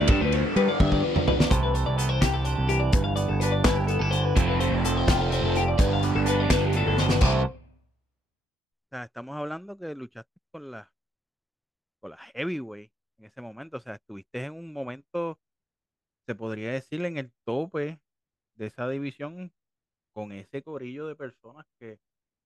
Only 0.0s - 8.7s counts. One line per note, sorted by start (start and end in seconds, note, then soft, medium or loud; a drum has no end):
0.07 0.78 G2 medium
0.07 0.20 G2 loud
0.07 0.79 D3 loud
0.07 0.79 F3 loud
0.07 0.79 B3 loud
0.07 0.21 A4 loud
0.07 kick loud
0.07 ride loud
0.12 0.78 D4 loud
0.21 0.42 D2 medium
0.21 0.34 B4 medium
0.32 0.46 C5 medium
0.32 ride medium
0.46 0.56 A4 medium
0.56 0.67 G3 loud
0.56 0.68 B4 medium
0.56 ride medium
0.69 0.80 D5 medium
0.79 1.01 G2 loud
0.79 1.51 G2 medium
0.79 1.51 D3 medium
0.79 1.50 F3 medium
0.79 1.50 B3 medium
0.79 1.50 D4 medium
0.79 0.92 E5 medium
0.79 kick medium
0.79 high tom medium
0.92 1.03 D5 medium
0.92 kick medium
1.03 1.15 B4 medium
1.15 1.27 D5 medium
1.15 mid tom medium
1.28 1.39 B4 medium
1.28 floor tom medium
1.39 1.50 D5 medium
1.39 snare medium
1.51 1.83 C2 medium
1.51 2.91 C3 medium
1.51 2.69 E3 medium
1.51 1.74 A3 medium
1.51 1.98 D4 medium
1.51 2.21 E4 soft
1.51 1.62 C5 medium
1.51 kick loud
1.51 closed hi-hat medium
1.63 1.74 B4 medium
1.74 2.95 A3 medium
1.74 1.86 C5 medium
1.74 closed hi-hat medium
1.86 2.19 C2 medium
1.86 1.97 D5 medium
1.98 2.09 B3 medium
1.98 2.09 A4 medium
1.98 closed hi-hat medium
2.09 2.45 D4 soft
2.09 2.22 C5 medium
2.21 2.54 C2 medium
2.21 2.90 G4 medium
2.21 2.34 G4 medium
2.21 kick medium
2.21 snare loud
2.21 closed hi-hat loud
2.34 2.45 A4 medium
2.45 2.91 D4 medium
2.45 2.56 C5 medium
2.45 closed hi-hat medium
2.56 2.90 C2 medium
2.56 2.69 A4 medium
2.69 3.46 E3 medium
2.69 2.81 G4 medium
2.69 closed hi-hat medium
2.80 2.93 D5 medium
2.92 3.25 G1 medium
2.92 4.33 G2 medium
2.92 3.03 B4 medium
2.92 kick loud
2.92 closed hi-hat loud
3.04 3.15 F5 medium
3.16 3.88 B3 medium
3.16 3.29 D5 medium
3.16 closed hi-hat medium
3.28 3.61 G1 medium
3.28 3.40 A4 medium
3.40 3.89 D4 medium
3.40 3.53 B4 medium
3.40 closed hi-hat medium
3.52 3.64 D5 medium
3.64 3.97 G1 medium
3.64 4.38 E4 medium
3.64 3.77 B4 medium
3.64 kick medium
3.64 snare loud
3.64 closed hi-hat medium
3.76 3.87 G4 medium
3.87 4.01 B3 medium
3.87 3.98 A4 medium
3.87 closed hi-hat medium
3.99 4.32 G1 medium
3.99 4.37 D4 soft
3.99 4.12 A4 medium
4.11 4.36 D3 medium
4.11 4.24 C5 medium
4.11 closed hi-hat medium
4.24 4.36 B4 medium
4.36 4.68 F1 medium
4.36 5.76 F2 medium
4.36 4.60 C3 medium
4.36 4.60 F3 medium
4.36 5.54 F3 medium
4.36 4.59 A3 loud
4.36 4.61 A3 medium
4.36 4.59 C4 loud
4.36 4.84 C4 medium
4.36 5.07 E4 medium
4.36 4.47 C5 loud
4.36 kick loud
4.36 closed hi-hat medium
4.48 4.60 B4 medium
4.60 4.83 C3 medium
4.60 4.83 F3 medium
4.60 4.84 A3 medium
4.60 5.82 A3 soft
4.60 4.84 C4 medium
4.60 4.74 C5 medium
4.60 closed hi-hat medium
4.71 5.03 F1 medium
4.71 4.85 D5 medium
4.84 5.08 C3 medium
4.84 5.08 F3 medium
4.84 5.07 A3 medium
4.84 5.29 C4 medium
4.84 5.07 C4 medium
4.84 4.97 A4 medium
4.84 closed hi-hat medium
4.97 5.08 C5 medium
5.07 5.39 F1 loud
5.07 5.30 C3 medium
5.07 5.31 F3 medium
5.07 5.31 A3 medium
5.07 5.31 C4 medium
5.07 5.76 F4 medium
5.07 5.21 G4 medium
5.07 kick medium
5.07 snare loud
5.07 closed hi-hat medium
5.21 5.33 A4 medium
5.30 5.62 C3 medium
5.30 5.63 F3 medium
5.30 5.63 A3 medium
5.30 5.75 C4 medium
5.30 5.63 C4 medium
5.30 5.44 C5 medium
5.30 closed hi-hat medium
5.42 5.74 F1 loud
5.42 5.56 A4 medium
5.55 5.76 F3 medium
5.55 5.68 G4 loud
5.55 closed hi-hat medium
5.68 5.80 D5 medium
5.78 6.11 G1 medium
5.78 6.48 G2 medium
5.78 6.02 D3 loud
5.78 6.02 F3 loud
5.78 6.02 B3 loud
5.78 6.01 D4 medium
5.78 5.91 B4 medium
5.78 kick loud
5.78 closed hi-hat medium
5.93 6.04 F5 medium
6.03 6.25 D3 medium
6.03 6.26 F3 medium
6.03 6.26 B3 medium
6.03 7.19 B3 medium
6.03 6.26 D4 medium
6.03 6.15 D5 medium
6.03 closed hi-hat medium
6.15 6.46 G1 medium
6.15 6.27 A4 medium
6.25 6.50 D3 medium
6.25 6.50 F3 medium
6.25 6.50 B3 medium
6.25 7.18 D4 medium
6.25 6.49 D4 medium
6.25 6.40 B4 medium
6.25 closed hi-hat medium
6.40 6.51 D5 medium
6.49 6.82 G1 loud
6.49 6.73 G2 medium
6.49 6.73 D3 medium
6.49 6.72 F3 medium
6.49 6.73 B3 medium
6.49 6.73 D4 loud
6.49 6.65 B4 medium
6.49 kick medium
6.49 snare loud
6.49 closed hi-hat loud
6.65 6.75 G4 medium
6.73 6.98 A2 medium
6.73 7.05 D3 medium
6.73 7.05 F3 medium
6.73 7.05 B3 medium
6.73 7.05 D4 medium
6.73 6.86 A4 medium
6.73 closed hi-hat medium
6.87 7.18 G1 medium
6.87 6.98 A4 medium
6.97 7.22 B2 medium
6.97 7.10 C5 medium
6.97 snare medium
7.09 7.21 B4 medium
7.09 snare medium
7.21 7.43 C2 loud
7.21 7.40 C3 loud
7.21 7.43 C3 medium
7.21 7.44 E3 medium
7.21 7.40 G3 medium
7.21 7.44 A3 medium
7.21 7.41 C4 loud
7.21 7.41 E4 loud
7.21 7.45 C5 medium
7.21 kick loud
7.21 crash loud
7.25 7.45 D4 medium
7.25 7.45 E4 soft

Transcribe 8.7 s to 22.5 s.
O sea, estamos hablando que luchaste con la, con la Heavyweight en ese momento. O sea, estuviste en un momento, se podría decir, en el tope de esa división con ese corillo de personas que,